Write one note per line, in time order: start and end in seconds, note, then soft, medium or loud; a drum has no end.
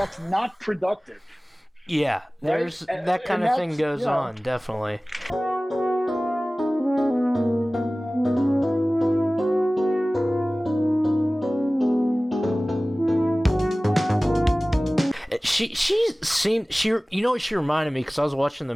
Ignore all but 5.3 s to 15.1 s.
5.31 5.59 B3 medium
5.31 5.59 F#4 medium
5.31 5.68 F#4 loud
5.31 5.59 G#4 medium
5.31 5.60 A#4 medium
5.31 5.60 C#5 medium
5.70 6.06 B3 medium
5.70 6.07 F#4 medium
5.70 6.11 F#4 loud
5.70 6.07 G#4 medium
5.70 6.07 A#4 medium
5.70 6.07 C#5 medium
6.07 6.49 B3 medium
6.07 6.49 D#4 medium
6.07 6.49 F4 medium
6.07 6.61 F4 loud
6.07 6.14 G4 medium
6.07 6.49 D#5 medium
6.14 6.52 G#4 medium
6.58 6.86 B3 medium
6.58 6.86 D#4 medium
6.58 6.78 D#4 loud
6.58 6.86 F4 medium
6.58 6.87 G#4 medium
6.58 6.87 D#5 medium
6.80 6.87 C4 medium
6.85 7.10 C#4 loud
6.97 7.25 B3 medium
6.97 7.25 D#4 medium
6.97 7.25 F4 medium
6.97 7.25 G#4 medium
6.97 7.25 D#5 medium
7.10 7.37 B3 loud
7.35 7.62 G#2 medium
7.35 7.86 A#3 medium
7.35 7.63 B3 medium
7.35 7.63 D#4 medium
7.35 7.63 F#4 medium
7.35 7.63 A#4 medium
7.35 7.63 D#5 medium
7.73 8.10 G#2 medium
7.73 8.10 B3 medium
7.73 8.10 D#4 medium
7.73 8.10 F#4 medium
7.73 8.10 A#4 medium
7.73 8.10 F5 loud
8.12 8.39 B3 medium
8.24 8.35 G#2 medium
8.24 8.37 B3 medium
8.24 8.37 D#4 medium
8.24 8.36 F#4 medium
8.24 8.37 A#4 medium
8.24 8.37 D#5 loud
8.36 8.57 G#2 medium
8.36 8.57 A3 medium
8.36 8.57 C#4 medium
8.36 8.65 C#4 loud
8.36 8.57 E4 medium
8.36 8.57 F#4 medium
8.36 8.58 B4 medium
8.62 8.90 G#2 medium
8.62 8.90 A3 medium
8.62 8.90 C#4 medium
8.62 8.90 E4 medium
8.62 8.88 E4 loud
8.62 8.90 F#4 medium
8.62 8.90 B4 medium
8.89 9.41 E4 loud
9.01 9.28 G#2 medium
9.01 9.28 A3 medium
9.01 9.28 C#4 medium
9.01 9.28 E4 medium
9.01 9.29 F#4 medium
9.01 9.29 B4 medium
9.38 9.66 G#3 medium
9.38 9.66 C4 medium
9.38 9.66 D#4 medium
9.38 9.66 F#4 medium
9.38 9.78 F#4 loud
9.38 9.66 C5 medium
9.77 10.13 G#3 medium
9.77 10.13 C4 medium
9.77 10.13 D#4 medium
9.77 10.13 F#4 medium
9.77 10.18 F#4 loud
9.77 10.13 A#4 medium
10.14 10.56 G#2 medium
10.14 10.56 C#4 medium
10.14 10.56 D#4 medium
10.14 10.56 F4 medium
10.14 10.60 F4 loud
10.14 10.56 A#4 medium
10.14 10.56 B4 loud
10.60 10.68 F4 medium
10.65 10.93 G#2 medium
10.65 10.93 A#3 medium
10.65 10.93 C#4 medium
10.65 10.93 D#4 medium
10.65 11.45 D#4 loud
10.65 10.93 F4 medium
10.65 10.93 B4 medium
11.04 11.32 G#2 medium
11.04 11.32 A#3 medium
11.04 11.32 C#4 medium
11.04 11.32 D#4 medium
11.04 11.32 F4 medium
11.04 11.32 B4 medium
11.41 11.69 G#3 medium
11.41 11.69 B3 medium
11.41 11.70 C#4 loud
11.41 11.70 D#4 medium
11.41 11.70 F#4 medium
11.41 11.70 B4 medium
11.69 12.70 B3 loud
11.80 12.17 G#3 medium
11.80 12.17 B3 medium
11.80 12.17 D#4 medium
11.80 12.17 F#4 medium
11.80 12.17 G#4 medium
12.31 12.43 G#3 loud
12.31 12.42 B3 medium
12.31 12.44 D#4 medium
12.31 12.44 F#4 medium
12.31 12.44 G#4 loud
12.43 12.64 G#2 loud
12.43 12.64 F#3 medium
12.43 12.64 B3 medium
12.43 12.64 C#4 medium
12.43 12.64 E4 medium
12.43 12.64 A4 loud
12.68 12.96 G#2 medium
12.68 12.96 F#3 medium
12.68 12.97 B3 medium
12.68 12.97 C#4 medium
12.68 12.97 E4 medium
12.68 12.97 A4 loud
12.96 13.43 E4 loud
13.08 13.35 G#2 medium
13.08 13.35 F#3 medium
13.08 13.35 B3 medium
13.08 13.35 C#4 medium
13.08 13.35 E4 medium
13.08 13.36 A4 medium
13.45 13.64 G#1 loud
13.45 13.73 F#3 medium
13.45 13.73 G#3 medium
13.45 13.73 C4 medium
13.45 13.73 D#4 medium
13.45 13.82 F#4 loud
13.45 13.73 G#4 medium
13.45 kick loud
13.45 closed hi-hat medium
13.59 closed hi-hat medium
13.71 closed hi-hat medium
13.84 13.93 G#2 medium
13.84 14.20 F#3 medium
13.84 14.20 G#3 medium
13.84 14.20 C4 medium
13.84 14.20 D#4 medium
13.84 14.20 F#4 loud
13.84 14.20 G#4 medium
13.84 closed hi-hat soft
13.96 snare loud
13.96 clap medium
14.09 14.18 G#2 loud
14.09 closed hi-hat medium
14.21 14.74 G#1 loud
14.21 14.63 F3 medium
14.21 14.63 B3 medium
14.21 14.63 C#4 medium
14.21 14.63 D#4 medium
14.21 14.75 F4 loud
14.21 14.28 A4 medium
14.21 closed hi-hat medium
14.29 14.66 A#4 medium
14.35 closed hi-hat medium
14.47 kick loud
14.47 closed hi-hat loud
14.61 closed hi-hat medium
14.72 14.92 B1 medium
14.72 15.00 F3 medium
14.72 15.00 B3 medium
14.72 15.00 C#4 medium
14.72 15.00 D#4 medium
14.72 15.00 D#4 loud
14.72 15.00 A#4 medium
14.72 kick medium
14.72 closed hi-hat medium
14.86 closed hi-hat medium
14.98 15.12 C#4 loud
14.98 snare loud
14.98 clap medium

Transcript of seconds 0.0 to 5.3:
That's not productive. Yeah, there's right? that kind and of thing goes you know, on definitely.